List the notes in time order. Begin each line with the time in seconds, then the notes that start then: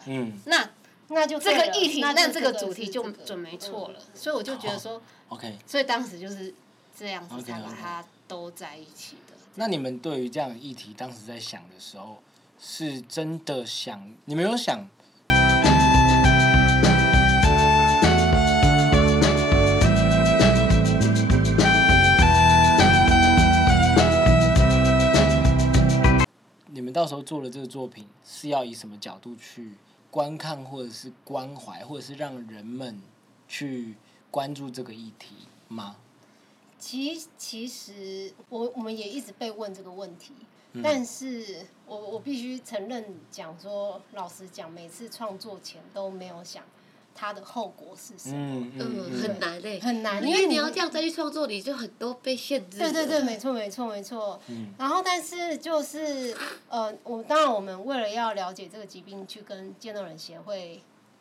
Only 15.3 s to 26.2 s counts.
Already playing: C2 C3 E3 G3 C4 E4 G4 E5 G5
15.35 shaker
15.49 shaker
15.64 D2 C3 E3 G3 C4 E4 A5, snare, shaker
15.80 shaker
15.94 C2, kick, shaker
16.08 snare, shaker
16.24 C3 E3 G3 C4 E4 G5, kick, shaker
16.39 shaker
16.54 C2 G3 C4 E4, kick
16.68 shaker
16.83 C3 E3 G3 C4 E4 G5, snare, shaker
16.98 shaker
17.13 C2 G3 C4, kick, shaker
17.28 shaker
17.42 D2 D3 A3 D4 F#4 A4 F#5 A5, kick, shaker
17.58 shaker
17.88 shaker
18.02 E2 D3 A3 D4 F#4 F#5, snare, shaker
18.18 shaker
18.33 D2 F#5, kick
18.47 shaker
18.63 D3 A3 D4 F#4, kick, shaker
18.78 shaker
18.92 D2 A3 D4 F#4 D5, kick, shaker
19.08 shaker
19.21 D3 A3 D4 F#4 D5, snare, shaker
19.37 shaker
19.52 G1 A3 D4 F#4, kick
19.67 shaker
19.81 A1 A2 E3 G3 A3 C4 E4 G4 C5 E5 G5, kick, shaker
19.96 shaker
20.11 shaker
20.25 shaker
20.39 B1 A2 E3 G3 C4 G4, snare, shaker
20.55 shaker
20.70 A1, kick, shaker
20.85 shaker
21.00 A2 E3 G3 C4 G4, shaker
21.16 shaker
21.30 A1 G3 C4 G4, kick, shaker
21.45 shaker
21.58 A2 E3 G3 C4 G4, snare, shaker
21.63 G5
21.74 shaker
21.89 F#1 G3 C4 G4, kick, shaker
22.04 shaker
22.19 E1 E2 B2 E3 G3 B3 E4 B4 A5, kick, shaker
22.34 shaker
22.49 shaker
22.64 shaker
22.78 F#1 E2 B2 E3 G3 B3 E4 G5, snare, shaker
22.93 shaker
23.08 E1 G5, kick, shaker
23.23 snare, shaker
23.37 E2 E3 G3 B3 E4, kick, shaker
23.53 shaker
23.67 E1 E3 G3 B3 E4 F#5, kick, shaker
23.83 shaker
23.95 E2 B2 E3 G3 B3 E4, snare, shaker
23.99 E5
24.11 shaker
24.26 B1 E3 G3 B3 E4, kick, shaker
24.41 shaker
24.55 C2 C3 E3 G3 C4 E4 E5, kick, shaker
24.70 shaker
24.85 shaker
25.00 shaker
25.14 D2 C3 E3 G3 C4 E4, snare, shaker
25.30 shaker
25.45 C2, kick, shaker
25.59 shaker
25.74 C3 E3 G3 C4 E4, kick, shaker
25.89 shaker
26.04 C2 G3 C4 E4 G4 B4, kick, shaker
26.19 A4 C5, shaker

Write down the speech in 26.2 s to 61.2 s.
你们到时候做了这个作品，是要以什么角度去观看，或者是关怀，或者是让人们去关注这个议题吗？其其实我我们也一直被问这个问题，嗯但是我我必须承认讲说，老实讲，每次创作前都没有想它的后果是什么，嗯嗯，很难诶，很难，因为你你要这样再去创作，你就很多被限制。对对对，没错没错没错。嗯然后，但是就是呃，我当然我们为了要了解这个疾病，去跟渐冻人协会